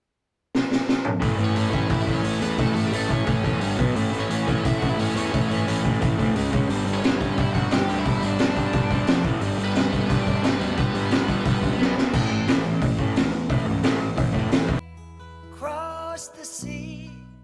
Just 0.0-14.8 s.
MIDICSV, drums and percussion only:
0, 0, Header, 1, 2, 480
1, 0, Start_track
1, 0, Tempo, 343053
1, 1699, Time_signature, 4, 2, 24, 8
1, 8893, Tempo, 339943
1, 20806, End_track
2, 0, Start_track
2, 0, Title_t, "Drums"
2, 764, Note_on_c, 9, 38, 69
2, 904, Note_off_c, 9, 38, 0
2, 999, Note_on_c, 9, 38, 67
2, 1139, Note_off_c, 9, 38, 0
2, 1242, Note_on_c, 9, 38, 82
2, 1382, Note_off_c, 9, 38, 0
2, 1464, Note_on_c, 9, 45, 90
2, 1604, Note_off_c, 9, 45, 0
2, 1706, Note_on_c, 9, 46, 71
2, 1707, Note_on_c, 9, 36, 103
2, 1846, Note_off_c, 9, 46, 0
2, 1847, Note_off_c, 9, 36, 0
2, 1937, Note_on_c, 9, 46, 51
2, 2077, Note_off_c, 9, 46, 0
2, 2180, Note_on_c, 9, 46, 71
2, 2320, Note_off_c, 9, 46, 0
2, 2420, Note_on_c, 9, 46, 48
2, 2424, Note_on_c, 9, 36, 81
2, 2560, Note_off_c, 9, 46, 0
2, 2564, Note_off_c, 9, 36, 0
2, 2652, Note_on_c, 9, 46, 71
2, 2661, Note_on_c, 9, 36, 104
2, 2792, Note_off_c, 9, 46, 0
2, 2801, Note_off_c, 9, 36, 0
2, 2895, Note_on_c, 9, 46, 46
2, 2901, Note_on_c, 9, 36, 70
2, 3035, Note_off_c, 9, 46, 0
2, 3040, Note_off_c, 9, 36, 0
2, 3137, Note_on_c, 9, 46, 68
2, 3277, Note_off_c, 9, 46, 0
2, 3375, Note_on_c, 9, 46, 53
2, 3515, Note_off_c, 9, 46, 0
2, 3612, Note_on_c, 9, 46, 70
2, 3619, Note_on_c, 9, 36, 108
2, 3752, Note_off_c, 9, 46, 0
2, 3759, Note_off_c, 9, 36, 0
2, 3861, Note_on_c, 9, 46, 52
2, 4001, Note_off_c, 9, 46, 0
2, 4100, Note_on_c, 9, 46, 68
2, 4240, Note_off_c, 9, 46, 0
2, 4341, Note_on_c, 9, 36, 86
2, 4343, Note_on_c, 9, 46, 48
2, 4481, Note_off_c, 9, 36, 0
2, 4483, Note_off_c, 9, 46, 0
2, 4569, Note_on_c, 9, 46, 70
2, 4578, Note_on_c, 9, 36, 101
2, 4709, Note_off_c, 9, 46, 0
2, 4718, Note_off_c, 9, 36, 0
2, 4820, Note_on_c, 9, 36, 73
2, 4820, Note_on_c, 9, 46, 45
2, 4960, Note_off_c, 9, 36, 0
2, 4960, Note_off_c, 9, 46, 0
2, 5050, Note_on_c, 9, 46, 70
2, 5190, Note_off_c, 9, 46, 0
2, 5303, Note_on_c, 9, 36, 100
2, 5307, Note_on_c, 9, 46, 55
2, 5443, Note_off_c, 9, 36, 0
2, 5447, Note_off_c, 9, 46, 0
2, 5541, Note_on_c, 9, 46, 62
2, 5681, Note_off_c, 9, 46, 0
2, 5783, Note_on_c, 9, 46, 43
2, 5923, Note_off_c, 9, 46, 0
2, 6022, Note_on_c, 9, 46, 63
2, 6162, Note_off_c, 9, 46, 0
2, 6264, Note_on_c, 9, 46, 54
2, 6267, Note_on_c, 9, 36, 81
2, 6404, Note_off_c, 9, 46, 0
2, 6407, Note_off_c, 9, 36, 0
2, 6503, Note_on_c, 9, 46, 70
2, 6509, Note_on_c, 9, 36, 100
2, 6643, Note_off_c, 9, 46, 0
2, 6648, Note_off_c, 9, 36, 0
2, 6742, Note_on_c, 9, 46, 52
2, 6750, Note_on_c, 9, 36, 78
2, 6882, Note_off_c, 9, 46, 0
2, 6890, Note_off_c, 9, 36, 0
2, 6985, Note_on_c, 9, 46, 71
2, 7124, Note_off_c, 9, 46, 0
2, 7229, Note_on_c, 9, 46, 54
2, 7369, Note_off_c, 9, 46, 0
2, 7470, Note_on_c, 9, 46, 79
2, 7472, Note_on_c, 9, 36, 96
2, 7610, Note_off_c, 9, 46, 0
2, 7612, Note_off_c, 9, 36, 0
2, 7708, Note_on_c, 9, 46, 52
2, 7848, Note_off_c, 9, 46, 0
2, 7944, Note_on_c, 9, 46, 71
2, 8084, Note_off_c, 9, 46, 0
2, 8185, Note_on_c, 9, 46, 50
2, 8188, Note_on_c, 9, 36, 82
2, 8325, Note_off_c, 9, 46, 0
2, 8328, Note_off_c, 9, 36, 0
2, 8417, Note_on_c, 9, 46, 67
2, 8425, Note_on_c, 9, 36, 111
2, 8557, Note_off_c, 9, 46, 0
2, 8565, Note_off_c, 9, 36, 0
2, 8665, Note_on_c, 9, 36, 72
2, 8665, Note_on_c, 9, 46, 46
2, 8805, Note_off_c, 9, 36, 0
2, 8805, Note_off_c, 9, 46, 0
2, 8893, Note_on_c, 9, 46, 63
2, 9034, Note_off_c, 9, 46, 0
2, 9134, Note_on_c, 9, 46, 50
2, 9140, Note_on_c, 9, 36, 101
2, 9275, Note_off_c, 9, 46, 0
2, 9281, Note_off_c, 9, 36, 0
2, 9377, Note_on_c, 9, 46, 66
2, 9518, Note_off_c, 9, 46, 0
2, 9621, Note_on_c, 9, 46, 46
2, 9762, Note_off_c, 9, 46, 0
2, 9856, Note_on_c, 9, 46, 60
2, 9871, Note_on_c, 9, 38, 111
2, 9997, Note_off_c, 9, 46, 0
2, 10013, Note_off_c, 9, 38, 0
2, 10091, Note_on_c, 9, 46, 53
2, 10097, Note_on_c, 9, 36, 81
2, 10232, Note_off_c, 9, 46, 0
2, 10239, Note_off_c, 9, 36, 0
2, 10334, Note_on_c, 9, 46, 72
2, 10337, Note_on_c, 9, 36, 104
2, 10475, Note_off_c, 9, 46, 0
2, 10479, Note_off_c, 9, 36, 0
2, 10572, Note_on_c, 9, 46, 48
2, 10578, Note_on_c, 9, 36, 76
2, 10714, Note_off_c, 9, 46, 0
2, 10719, Note_off_c, 9, 36, 0
2, 10804, Note_on_c, 9, 46, 72
2, 10819, Note_on_c, 9, 38, 109
2, 10945, Note_off_c, 9, 46, 0
2, 10961, Note_off_c, 9, 38, 0
2, 11061, Note_on_c, 9, 46, 56
2, 11202, Note_off_c, 9, 46, 0
2, 11293, Note_on_c, 9, 46, 71
2, 11295, Note_on_c, 9, 36, 102
2, 11435, Note_off_c, 9, 46, 0
2, 11436, Note_off_c, 9, 36, 0
2, 11534, Note_on_c, 9, 46, 54
2, 11675, Note_off_c, 9, 46, 0
2, 11762, Note_on_c, 9, 46, 71
2, 11777, Note_on_c, 9, 38, 103
2, 11903, Note_off_c, 9, 46, 0
2, 11919, Note_off_c, 9, 38, 0
2, 12007, Note_on_c, 9, 46, 55
2, 12014, Note_on_c, 9, 36, 77
2, 12148, Note_off_c, 9, 46, 0
2, 12155, Note_off_c, 9, 36, 0
2, 12242, Note_on_c, 9, 46, 68
2, 12253, Note_on_c, 9, 36, 108
2, 12383, Note_off_c, 9, 46, 0
2, 12395, Note_off_c, 9, 36, 0
2, 12487, Note_on_c, 9, 46, 51
2, 12494, Note_on_c, 9, 36, 75
2, 12628, Note_off_c, 9, 46, 0
2, 12635, Note_off_c, 9, 36, 0
2, 12726, Note_on_c, 9, 46, 75
2, 12741, Note_on_c, 9, 38, 108
2, 12867, Note_off_c, 9, 46, 0
2, 12882, Note_off_c, 9, 38, 0
2, 12968, Note_on_c, 9, 46, 52
2, 12974, Note_on_c, 9, 36, 97
2, 13109, Note_off_c, 9, 46, 0
2, 13116, Note_off_c, 9, 36, 0
2, 13207, Note_on_c, 9, 46, 69
2, 13349, Note_off_c, 9, 46, 0
2, 13451, Note_on_c, 9, 46, 46
2, 13592, Note_off_c, 9, 46, 0
2, 13690, Note_on_c, 9, 46, 64
2, 13706, Note_on_c, 9, 38, 109
2, 13831, Note_off_c, 9, 46, 0
2, 13847, Note_off_c, 9, 38, 0
2, 13938, Note_on_c, 9, 36, 85
2, 13939, Note_on_c, 9, 46, 52
2, 14079, Note_off_c, 9, 36, 0
2, 14080, Note_off_c, 9, 46, 0
2, 14175, Note_on_c, 9, 46, 69
2, 14179, Note_on_c, 9, 36, 102
2, 14317, Note_off_c, 9, 46, 0
2, 14321, Note_off_c, 9, 36, 0
2, 14413, Note_on_c, 9, 46, 45
2, 14418, Note_on_c, 9, 36, 78
2, 14554, Note_off_c, 9, 46, 0
2, 14560, Note_off_c, 9, 36, 0
2, 14655, Note_on_c, 9, 46, 68
2, 14671, Note_on_c, 9, 38, 115
2, 14796, Note_off_c, 9, 46, 0
2, 14812, Note_off_c, 9, 38, 0
2, 14895, Note_on_c, 9, 46, 54
2, 15037, Note_off_c, 9, 46, 0
2, 15131, Note_on_c, 9, 46, 72
2, 15137, Note_on_c, 9, 36, 111
2, 15272, Note_off_c, 9, 46, 0
2, 15278, Note_off_c, 9, 36, 0
2, 15373, Note_on_c, 9, 46, 52
2, 15514, Note_off_c, 9, 46, 0
2, 15604, Note_on_c, 9, 46, 79
2, 15620, Note_on_c, 9, 38, 108
2, 15745, Note_off_c, 9, 46, 0
2, 15761, Note_off_c, 9, 38, 0
2, 15847, Note_on_c, 9, 46, 52
2, 15853, Note_on_c, 9, 36, 82
2, 15988, Note_off_c, 9, 46, 0
2, 15994, Note_off_c, 9, 36, 0
2, 16089, Note_on_c, 9, 46, 76
2, 16094, Note_on_c, 9, 36, 103
2, 16230, Note_off_c, 9, 46, 0
2, 16235, Note_off_c, 9, 36, 0
2, 16330, Note_on_c, 9, 46, 45
2, 16335, Note_on_c, 9, 36, 77
2, 16471, Note_off_c, 9, 46, 0
2, 16476, Note_off_c, 9, 36, 0
2, 16599, Note_on_c, 9, 38, 62
2, 16741, Note_off_c, 9, 38, 0
2, 16832, Note_on_c, 9, 38, 81
2, 16973, Note_off_c, 9, 38, 0
2, 17052, Note_on_c, 9, 49, 108
2, 17055, Note_on_c, 9, 36, 105
2, 17193, Note_off_c, 9, 49, 0
2, 17196, Note_off_c, 9, 36, 0
2, 17532, Note_on_c, 9, 46, 53
2, 17547, Note_on_c, 9, 38, 101
2, 17673, Note_off_c, 9, 46, 0
2, 17689, Note_off_c, 9, 38, 0
2, 18015, Note_on_c, 9, 46, 56
2, 18017, Note_on_c, 9, 36, 101
2, 18156, Note_off_c, 9, 46, 0
2, 18158, Note_off_c, 9, 36, 0
2, 18255, Note_on_c, 9, 36, 75
2, 18396, Note_off_c, 9, 36, 0
2, 18500, Note_on_c, 9, 46, 55
2, 18516, Note_on_c, 9, 38, 110
2, 18641, Note_off_c, 9, 46, 0
2, 18657, Note_off_c, 9, 38, 0
2, 18974, Note_on_c, 9, 46, 53
2, 18977, Note_on_c, 9, 36, 110
2, 19116, Note_off_c, 9, 46, 0
2, 19118, Note_off_c, 9, 36, 0
2, 19450, Note_on_c, 9, 46, 54
2, 19465, Note_on_c, 9, 38, 100
2, 19591, Note_off_c, 9, 46, 0
2, 19607, Note_off_c, 9, 38, 0
2, 19932, Note_on_c, 9, 46, 58
2, 19935, Note_on_c, 9, 36, 107
2, 20073, Note_off_c, 9, 46, 0
2, 20076, Note_off_c, 9, 36, 0
2, 20174, Note_on_c, 9, 36, 74
2, 20315, Note_off_c, 9, 36, 0
2, 20412, Note_on_c, 9, 46, 60
2, 20428, Note_on_c, 9, 38, 102
2, 20554, Note_off_c, 9, 46, 0
2, 20569, Note_off_c, 9, 38, 0
2, 20656, Note_on_c, 9, 36, 96
2, 20797, Note_off_c, 9, 36, 0
2, 20806, End_track
0, 0, End_of_file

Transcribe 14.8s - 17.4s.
cross the sea.